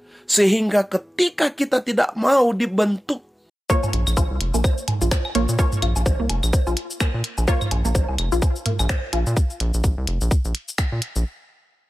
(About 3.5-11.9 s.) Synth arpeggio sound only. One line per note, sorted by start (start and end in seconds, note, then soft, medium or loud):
3.70 3.73 A#3 medium
4.17 4.22 F4 medium
4.54 4.56 A#3 medium
5.01 5.05 F4 medium
5.35 5.38 A#3 medium
5.82 5.87 F4 medium
6.20 6.22 A#3 medium
6.67 6.71 F4 medium
7.00 7.03 A#3 medium
7.48 7.53 F4 medium
7.85 7.87 A#3 medium
8.32 8.36 F4 medium
8.66 8.69 A#3 medium
9.13 9.18 F4 medium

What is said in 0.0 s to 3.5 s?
Sehingga ketika kita tidak mau dibentuk,